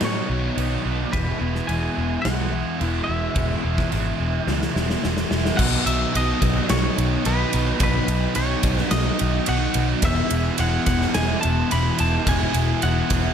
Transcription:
Already playing: distorted electric guitar B2 F#3 B3
0.00 picked electric bass A2, overdriven electric guitar B2 D#3 F#3 B3 D#4, snare, crash
0.05 clean electric guitar C#5
0.27 picked electric bass B1, overdriven electric guitar F#3 B3 D#4, distorted electric guitar B3
0.32 distorted electric guitar F#3
0.54 picked electric bass B1, distorted electric guitar B2 F#3, overdriven electric guitar D#3 F#3 B3 D#4, crash
0.59 distorted electric guitar B3
0.82 picked electric bass B1, overdriven electric guitar F#3 B3 D#4, distorted electric guitar F#3 B3
1.10 picked electric bass E1, distorted electric guitar E2 B2 E3, overdriven electric guitar E3 G#3 B3 E4, clean electric guitar B4, kick, crash
1.39 picked electric bass E1, distorted electric guitar B2 E3, overdriven electric guitar G#3 B3 E4
1.55 snare
1.66 picked electric bass E1, distorted electric guitar E2 B2, overdriven electric guitar E3 G#3 B3 E4, clean electric guitar G#5, crash
1.70 distorted electric guitar E3
1.95 picked electric bass E1, overdriven electric guitar G#3 B3 E4
2.22 picked electric bass B1, overdriven electric guitar E3 G#3, clean electric guitar F#5, snare, crash
2.26 overdriven electric guitar B3 E4
2.52 distorted electric guitar B2 E3, overdriven electric guitar G#3 B3 E4
2.79 picked electric bass E1, distorted electric guitar E2 B2 E3, overdriven electric guitar E3 G#3 B3 E4, crash
2.85 clean electric guitar E5
3.04 distorted electric guitar E3, overdriven electric guitar E4, clean electric guitar E5
3.08 picked electric bass E1, distorted electric guitar B2, overdriven electric guitar G#3 B3
3.34 picked electric bass E1, distorted electric guitar E2 B2 E3, overdriven electric guitar E3 G#3 B3 E4, kick, crash
3.62 picked electric bass E1, distorted electric guitar B2 E3, overdriven electric guitar G#3 B3 E4
3.78 kick, snare
3.89 picked electric bass G#1, distorted electric guitar E2 B2, overdriven electric guitar E3 G#3 B3 E4, crash
3.94 distorted electric guitar E3
4.17 picked electric bass E1, overdriven electric guitar G#3 B3 E4
4.46 picked electric bass C#2, overdriven electric guitar E3 G#3 B3 E4, snare
4.62 snare
4.74 picked electric bass E1, distorted electric guitar B2 E3, overdriven electric guitar G#3 B3 E4, snare
4.90 snare
5.02 picked electric bass E1, distorted electric guitar E2 B2 E3, overdriven electric guitar E3 G#3 B3 E4, snare
5.17 snare
5.29 picked electric bass E1, distorted electric guitar B2 E3, overdriven electric guitar B3 E4, snare
5.33 overdriven electric guitar G#3
5.45 snare
5.56 picked electric bass B1, distorted electric guitar B2 F#3 B3, overdriven electric guitar B2 D#3 F#3 B3, clean electric guitar F#5, kick, crash
5.61 overdriven electric guitar D#4
5.86 picked electric bass B1, clean electric guitar E5, ride
6.12 picked electric bass B1, distorted electric guitar B2 F#3 B3, overdriven electric guitar D#3 F#3 B3 D#4, ride
6.17 clean electric guitar D#5
6.41 picked electric bass B1, distorted electric guitar F#3 B3, kick, ride
6.68 picked electric bass B1, overdriven electric guitar B2 D#3 F#3 B3 D#4, clean electric guitar C#5, snare, ride
6.95 picked electric bass B1, overdriven electric guitar F#3 B3 D#4, ride
7.24 picked electric bass B1, distorted electric guitar B2 F#3 B3, overdriven electric guitar D#3 F#3 B3 D#4, clean electric guitar B4, ride
7.52 picked electric bass B1, distorted electric guitar F#3 B3, ride
7.78 picked electric bass B1, distorted electric guitar B2 F#3 B3, overdriven electric guitar B2 D#3 F#3 B3 D#4, kick, ride
7.83 clean electric guitar B4
8.08 picked electric bass B1, ride
8.35 picked electric bass B1, distorted electric guitar B2 F#3, overdriven electric guitar D#3 F#3 B3 D#4, clean electric guitar C#5, ride
8.39 distorted electric guitar B3
8.63 picked electric bass B1, distorted electric guitar F#3 B3, kick, ride
8.78 clean electric guitar B4, snare
8.90 picked electric bass B1, overdriven electric guitar B2 D#3 F#3 B3 D#4, clean electric guitar D#5, snare, ride
9.19 picked electric bass B1, overdriven electric guitar F#3 B3 D#4, ride
9.46 picked electric bass B1, distorted electric guitar B2 F#3 B3, overdriven electric guitar D#3 F#3 B3 D#4, clean electric guitar F#5, ride
9.74 picked electric bass B1, distorted electric guitar F#3 B3, ride
10.02 picked electric bass E1, distorted electric guitar E2 B2 E3, overdriven electric guitar E3 G#3 B3, clean electric guitar E5, kick, ride
10.06 overdriven electric guitar E4
10.30 picked electric bass E1, ride
10.58 picked electric bass E1, distorted electric guitar E2 B2 E3, overdriven electric guitar E3 G#3 B3 E4, clean electric guitar F#5, ride
10.86 picked electric bass E1, distorted electric guitar B2 E3, clean electric guitar F#5, kick, ride
11.01 snare
11.14 picked electric bass E1, overdriven electric guitar E3 G#3 B3 E4, clean electric guitar G#5, snare, ride
11.41 overdriven electric guitar B3 E4, clean electric guitar A5, ride
11.45 picked electric bass E1, overdriven electric guitar G#3
11.71 picked electric bass E1, distorted electric guitar E2 B2 E3, overdriven electric guitar E3 G#3 B3 E4, clean electric guitar B5, ride
11.99 picked electric bass E1, distorted electric guitar B2 E3, clean electric guitar A5, ride
12.27 picked electric bass E1, distorted electric guitar E2 B2 E3, overdriven electric guitar E3 G#3 B3 E4, clean electric guitar G#5, kick, ride
12.54 picked electric bass E1, ride
12.82 picked electric bass E1, distorted electric guitar E2 B2 E3, overdriven electric guitar E3 G#3 B3 E4, clean electric guitar F#5, ride
13.10 picked electric bass E1, distorted electric guitar B2 E3, kick, ride

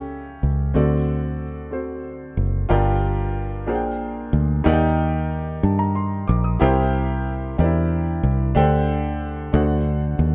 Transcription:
Already playing: fingered electric bass C#2, grand piano C#3 C#4 G4 A4 E5 G5
0.43 fingered electric bass C#2
0.74 fingered electric bass D2, grand piano D3 C4 F#4 A4 D5
1.71 grand piano C4 F#4 A4 C5
2.37 fingered electric bass F#1
2.69 fingered electric bass G1, grand piano G2 F4 G4 A#4 D5 G5
3.67 fingered electric bass A#1, grand piano A#2 D4 G#4 A#4 C5 F#5
3.75 grand piano G5
4.33 fingered electric bass D2
4.64 fingered electric bass D#2, grand piano D#3 D#4 G4 A#4 D5 F#5
4.74 grand piano G5
5.63 fingered electric bass G2, grand piano A5
5.79 grand piano A#5
5.95 grand piano C6
6.28 fingered electric bass A#1, grand piano D6
6.44 grand piano D#6
6.59 fingered electric bass C2, grand piano C3 E4 G4 A#4 C5 G5
7.58 fingered electric bass E2, grand piano D4 G4 A#4 C5 D5
7.64 grand piano E4
8.23 fingered electric bass C2
8.55 fingered electric bass D2, grand piano D3 D4 G4 A4 C5 G5
9.53 fingered electric bass D2, grand piano D3 D4 F#4 A4 C5 F#5
10.19 fingered electric bass D#2

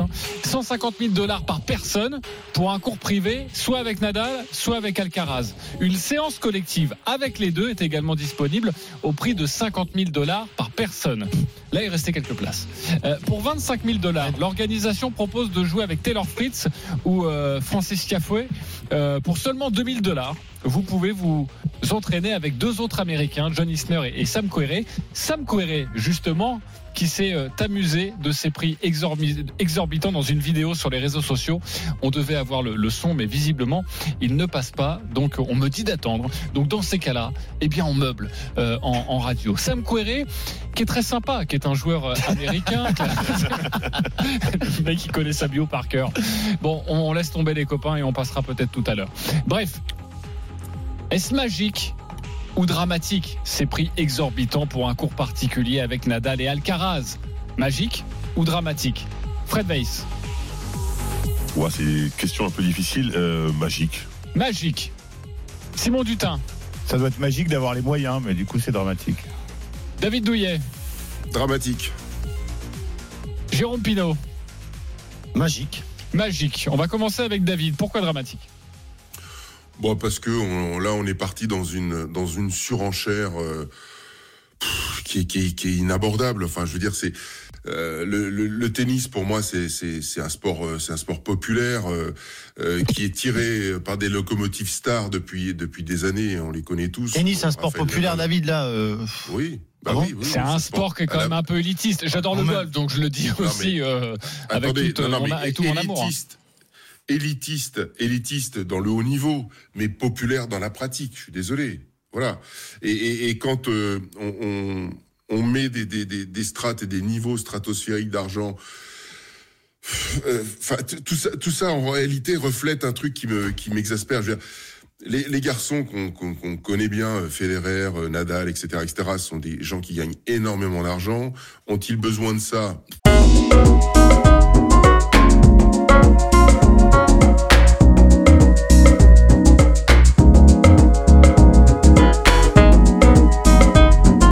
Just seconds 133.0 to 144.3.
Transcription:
133.05 sub bass G#1, tenor saxophone G#3, tine electric piano A#3 B3 D#4 F#4, flute section G#4 D#5 F#5 B5, kick, crash, low conga, shaker
133.22 low bongo, shaker
133.35 low bongo, shaker
133.51 sub bass B1, tine electric piano A#3 B3 D#4 F#4, tenor saxophone B3, cross-stick, shaker
133.65 kick, high bongo, shaker
133.81 shaker
133.94 sub bass G#1, tine electric piano A#3 B3 D#4 F#4, tenor saxophone D#4, open hi-hat, shaker
134.11 cross-stick, shaker
134.25 sub bass F#1, tenor saxophone D#4, kick, low conga, shaker
134.41 shaker
134.54 tine electric piano A#3 B3 D#4 F#4, low conga, shaker
134.70 sub bass G#1, tenor saxophone F4, low bongo, shaker
134.84 tenor saxophone F#4, kick, cross-stick, high bongo, shaker
135.00 shaker
135.13 sub bass F#1, tine electric piano G#3 A#3 C#4 F4, flute section F4 C#5 F5 A#5, tenor saxophone F4, clap, high bongo, low bongo, shaker
135.30 shaker
135.43 kick, low conga, shaker
135.59 low bongo, shaker
135.73 low bongo, shaker
135.89 sub bass F#1, tine electric piano G#3 A#3 C#4 F4, tenor saxophone C#4, cross-stick, shaker
136.03 kick, high bongo, shaker
136.19 shaker
136.32 sub bass A#1, tine electric piano G#3 A#3 C#4 F4, tenor saxophone F4, open hi-hat, shaker
136.48 cross-stick, shaker
136.62 sub bass F#1, tine electric piano G#3 A#3 C#4 F4, kick, low conga, shaker
136.79 shaker
136.92 tenor saxophone C#4, low conga, shaker
137.08 sub bass F1, tine electric piano G#3 A#3 C#4 F4, low bongo, shaker
137.21 kick, cross-stick, high bongo, shaker
137.38 shaker
137.51 sub bass A#1, cross-stick, clap, high bongo, low bongo, shaker
137.67 shaker
137.81 sub bass B1, tine electric piano F#3 B3 C#4 D#4, flute section B4 D#5, kick, low conga, shaker
137.97 low bongo, shaker
138.11 low bongo, shaker
138.27 sub bass D#2, tine electric piano F#3 B3 C#4 D#4, cross-stick, shaker
138.40 kick, high bongo, shaker
138.57 shaker
138.70 sub bass B1, tine electric piano F#3 B3 C#4 D#4, open hi-hat, shaker
138.86 cross-stick, shaker
139.00 sub bass A#1, kick, low conga, shaker
139.16 shaker
139.29 tine electric piano F#3 B3 C#4 D#4, low conga, shaker
139.46 sub bass B1, low bongo, shaker
139.59 kick, cross-stick, high bongo, shaker
139.75 shaker
139.89 sub bass B1, clap, high bongo, low bongo, shaker
140.05 shaker
140.18 sub bass C#2, tine electric piano F3 G#3 B3 D#4, flute section C#4 G#4 B4 F5, kick, low conga, shaker
140.34 low bongo, shaker
140.48 low bongo, shaker
140.64 sub bass F2, tine electric piano F3 G#3 B3 D#4, cross-stick, shaker
140.78 kick, high bongo, shaker
140.94 shaker
141.07 sub bass C#2, tine electric piano F3 G#3 B3 D#4, shaker
141.23 cross-stick, shaker
141.37 sub bass B1, tine electric piano F3 G#3 B3 D#4, kick, low conga, shaker
141.54 shaker
141.67 low conga, shaker
141.83 sub bass C#2, tine electric piano F3 G#3 B3 D#4, low bongo, shaker
141.97 horn section G#3 F4 B4, kick, cross-stick, high bongo, shaker
142.13 shaker
142.26 sub bass F#1, horn section G#3 F4 B4, clap, open hi-hat, high bongo, low bongo, shaker
142.43 high bongo, shaker
142.56 sub bass G#1, tine electric piano F#3 A#3 B3 D#4, tenor saxophone G#3, flute section D#5 F#5 B5, kick, low conga, shaker
142.72 low bongo, shaker
142.86 low bongo, shaker
143.02 sub bass B1, tine electric piano F#3 A#3 B3 D#4, tenor saxophone B3, cross-stick, shaker
143.15 kick, high bongo, shaker
143.32 shaker
143.45 sub bass G#1, tine electric piano F#3 A#3 B3 D#4, tenor saxophone D#4, open hi-hat, shaker
143.61 cross-stick, shaker
143.75 sub bass F#1, tenor saxophone D#4, kick, low conga, shaker
143.91 shaker
144.04 tine electric piano F#3 A#3 B3 D#4, low conga, shaker
144.21 sub bass G#1, tenor saxophone F4, low bongo, shaker

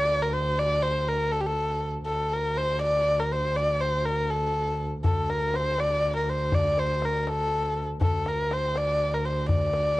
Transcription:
Already playing: double bass D2, erhu D5
0.22 erhu A#4
0.33 erhu C5
0.59 erhu D5
0.83 erhu C5
1.09 erhu A#4
1.32 erhu A4
1.41 erhu G4
1.47 erhu A4
2.06 double bass D2, erhu A4
2.33 erhu A#4
2.57 erhu C5
2.82 erhu D5
3.20 erhu A#4
3.32 erhu C5
3.57 erhu D5
3.81 erhu C5
4.05 erhu A#4
4.30 erhu A4
5.04 double bass D2, erhu A4, tombak dum
5.30 erhu A#4, tombak tek
5.54 erhu C5, tombak tek
5.78 erhu D5, tombak tek
6.16 erhu A#4
6.30 erhu C5
6.52 erhu D5, tombak dum
6.65 tombak ka
6.78 erhu C5, tombak tek
7.02 erhu A#4, tombak tek
7.23 erhu A#4
7.27 erhu A4, tombak tek
8.01 double bass D2, erhu A4, tombak dum
8.14 tombak ka
8.26 erhu A#4, tombak tek
8.51 erhu C5, tombak tek
8.75 erhu D5, tombak tek
9.14 erhu A#4
9.25 erhu C5
9.49 erhu D5, tombak dum
9.62 tombak ka
9.73 tombak tek

